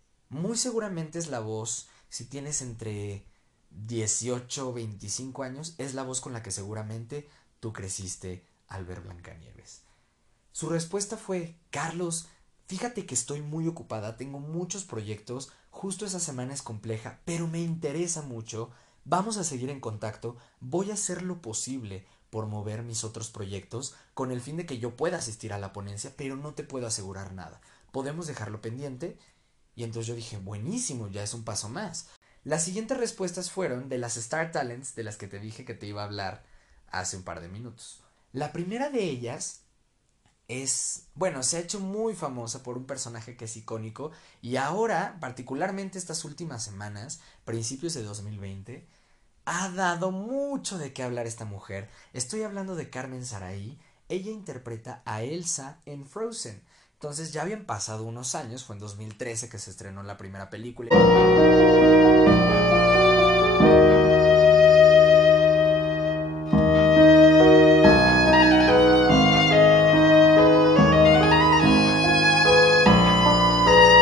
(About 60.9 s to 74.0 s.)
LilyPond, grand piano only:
\new Staff \with { instrumentName = "Grand piano" } { \time 6/8 \key ees \minor \tempo 4. = 47 bes,,16 ges'16 ees'16 f'16 ees'16 ges'16 bes,,16 aes'16 f'16 ges'16 f'16 aes'16 | <ees, ees' ges' bes'>2. | ees,8 ees'8 <ges' bes'>8 ces,8 ees'8 <aes' ces''>8 | aes,,8 aes'8 ees'8 aes'8 ees,8 aes'8 |
aes,,8 f'8 <aes' ces''>8 bes,,8 d'8 <aes' ces''>8 | }